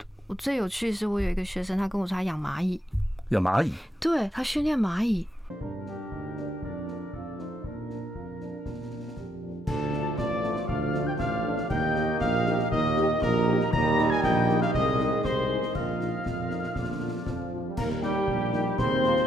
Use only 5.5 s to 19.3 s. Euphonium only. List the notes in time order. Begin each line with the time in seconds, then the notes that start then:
5.61 D4
6.12 D#4
6.39 D4
7.15 F4
7.40 D#4
7.65 D4
8.15 F4
8.41 D4
9.18 G4
17.77 A#3
18.03 G3
18.79 C4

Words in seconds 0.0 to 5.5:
我最有趣的是，我有一个学生，他跟我说他养蚂蚁，养蚂蚁，对他训练蚂蚁。